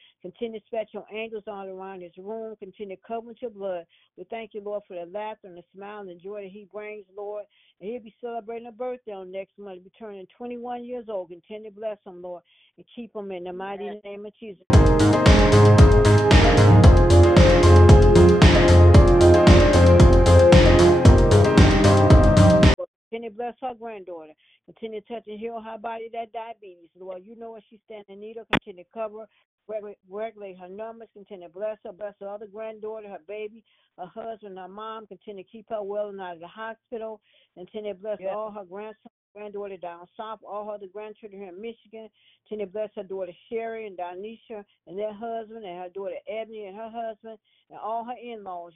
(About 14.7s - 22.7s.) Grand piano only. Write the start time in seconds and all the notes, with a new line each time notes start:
14.73 C4 D#4 G#4 C5
15.13 C4 D#4 G#4 C5
15.52 C4 D#4 G#4 C5
15.79 C4 D#4 G#4 C5
16.05 C4 D#4 G#4 C5
16.44 C4 D#4 G#4 F5
16.84 C4 F4 G#4 C5
17.23 C4 F4 G#4 C5
17.63 C4 F4 G#4 C5
17.89 C4 F4 G#4 C5
18.15 C4 F4 G#4 C5
18.55 C4 F4 G#4 D#5
18.94 C4 F4 G#4 C5
19.34 C4 F4 G#4 C5
19.73 C4 F4 G#4 C5
20.00 C4 F4 G#4 C5
20.26 C4 F4 G#4 C5
20.66 C4 F4 G#4 D#5
21.05 C4 D#4 G4 C5
21.44 C4 D#4 G4 C5
21.84 C4 D#4 G4 C5
22.10 C4 D#4 G4 C5
22.37 C4 D#4 G4 C5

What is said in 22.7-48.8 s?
Lord. Continue to bless her granddaughter. Continue to touch and heal her body that diabetes, Lord. You know what she's standing in need of. Continue to cover, regulate her numbers. Continue to bless her, bless her other granddaughter, her baby, her husband, her mom. Continue to keep her well and out of the hospital. Continue to bless Yes. all her grandsons granddaughter down south, all her other grandchildren here in Michigan. Continue to bless her daughter Sherry and Donisha and their husband, and her daughter Ebony and her husband, and all her in-laws.